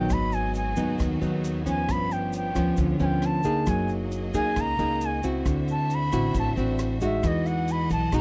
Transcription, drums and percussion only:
0.10 kick, cross-stick, closed hi-hat, shaker
0.32 closed hi-hat, shaker
0.54 closed hi-hat, shaker
0.76 kick, closed hi-hat, shaker
0.99 kick, cross-stick, closed hi-hat, shaker
1.21 closed hi-hat, shaker
1.44 closed hi-hat, shaker
1.66 kick, closed hi-hat, shaker
1.89 kick, cross-stick, closed hi-hat, shaker
2.11 closed hi-hat, shaker
2.33 closed hi-hat, shaker
2.56 kick, cross-stick, closed hi-hat, shaker
2.77 kick, closed hi-hat, shaker
2.99 closed hi-hat, shaker
3.22 cross-stick, closed hi-hat
3.43 kick, closed hi-hat, shaker
3.66 kick, cross-stick, closed hi-hat, shaker
3.88 closed hi-hat, shaker
4.11 closed hi-hat, shaker
4.34 kick, closed hi-hat, shaker
4.56 kick, cross-stick, closed hi-hat, shaker
4.79 closed hi-hat, shaker
5.01 closed hi-hat, shaker
5.23 kick, closed hi-hat, shaker
5.46 kick, cross-stick, closed hi-hat, shaker
5.68 closed hi-hat, shaker
5.90 closed hi-hat, shaker
6.12 kick, cross-stick, closed hi-hat, shaker
6.34 kick, closed hi-hat, shaker
6.57 closed hi-hat, shaker
6.78 cross-stick, closed hi-hat, shaker
7.01 kick, closed hi-hat, shaker
7.23 kick, cross-stick, closed hi-hat, shaker
7.46 closed hi-hat, shaker
7.68 closed hi-hat, shaker
7.90 kick, closed hi-hat, shaker
8.12 kick, cross-stick, closed hi-hat, shaker

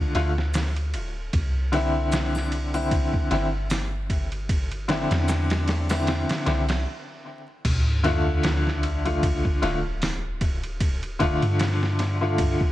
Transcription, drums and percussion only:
0.15 snare, ride
0.38 snare
0.54 snare, ride, maracas
0.76 ride
0.94 ride
1.33 kick, ride
1.73 snare, ride
2.12 snare, ride, maracas
2.35 snare, triangle
2.52 ride
2.74 ride, triangle
2.91 kick, ride
3.14 kick
3.31 snare, ride
3.70 snare, open hi-hat, maracas
4.10 kick, ride
4.32 ride
4.49 kick, ride
4.71 ride
4.89 snare, ride
5.11 snare, ride
5.28 snare, ride, maracas
5.50 snare, ride
5.68 snare, ride
5.89 snare, ride, triangle
6.07 snare, ride
6.29 snare, ride
6.46 snare, ride
6.69 snare, ride
7.65 kick, crash, ride
8.04 snare, ride
8.43 snare, ride
8.67 snare
8.83 ride
9.06 ride
9.23 kick, ride
9.45 kick
9.63 snare, ride
10.02 snare, open hi-hat
10.41 kick, ride
10.63 ride
10.80 kick, ride
11.03 ride
11.20 kick, ride
11.42 ride
11.59 snare, ride
11.83 snare
11.99 snare, ride
12.38 kick, ride
12.61 kick

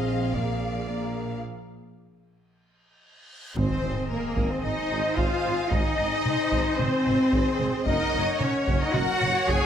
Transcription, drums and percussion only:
0.34 taiko
3.56 taiko
4.37 taiko
5.18 taiko
5.71 taiko
6.26 taiko mid
6.52 taiko
6.79 taiko mid
7.06 taiko mid
7.33 taiko
7.60 taiko mid
7.86 taiko
8.41 taiko mid
8.67 taiko
8.94 taiko mid
9.22 taiko mid
9.49 taiko

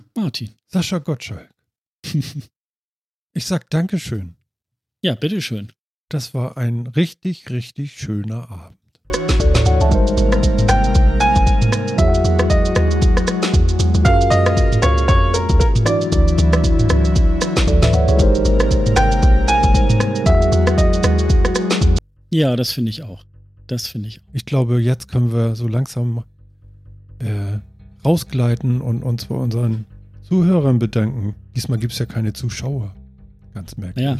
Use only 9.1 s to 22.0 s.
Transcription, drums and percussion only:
9.13 cross-stick, shaker
9.28 kick, snare, shaker
9.40 kick, shaker
9.55 snare, mid tom, shaker
9.66 shaker
9.81 shaker
9.91 kick, shaker
10.07 shaker
10.17 shaker
10.32 cross-stick, shaker
10.43 kick, shaker
10.58 mid tom, shaker
10.68 cross-stick, shaker
10.84 shaker
10.95 kick, shaker
11.20 shaker
11.35 kick, shaker
11.47 kick, shaker
11.62 mid tom, shaker
11.72 cross-stick, shaker
11.88 shaker
11.98 kick, shaker
12.14 shaker
12.25 shaker
12.39 cross-stick, shaker
12.50 kick, shaker
12.65 shaker
12.75 cross-stick, shaker
12.91 shaker
13.02 kick, shaker
13.17 cross-stick, shaker
13.27 cross-stick, shaker
13.42 snare, shaker
13.54 kick, shaker
13.69 shaker
13.79 shaker
13.94 shaker
14.05 kick, shaker
14.21 shaker
14.31 shaker
14.46 cross-stick, shaker
14.57 kick, shaker
14.72 mid tom, shaker
14.82 cross-stick, shaker
14.98 shaker
15.09 kick, shaker
15.34 shaker
15.49 kick, shaker
15.60 kick, shaker
15.75 mid tom, shaker
15.86 cross-stick, shaker
16.01 shaker
16.12 kick, shaker
16.28 shaker
16.38 shaker
16.53 cross-stick, shaker
16.64 kick, shaker
16.79 mid tom, shaker
16.89 cross-stick, shaker
17.05 shaker
17.16 kick, shaker
17.41 cross-stick, shaker
17.56 kick, snare, shaker
17.67 kick, shaker
17.82 snare, mid tom, shaker
17.93 shaker
18.08 shaker
18.19 kick, shaker
18.35 shaker
18.45 shaker
18.60 cross-stick, shaker
18.71 kick, shaker
18.86 mid tom, shaker
18.96 cross-stick, shaker
19.12 shaker
19.22 kick, shaker
19.48 shaker
19.63 kick, shaker
19.74 kick, shaker
19.90 mid tom, shaker
20.00 cross-stick, shaker
20.15 shaker
20.26 kick, shaker
20.42 shaker
20.52 shaker
20.67 cross-stick, shaker
20.78 kick, shaker
20.93 shaker
21.03 cross-stick, shaker
21.19 shaker
21.30 kick, shaker
21.45 cross-stick, shaker
21.55 cross-stick, shaker
21.70 snare, shaker
21.81 kick, shaker

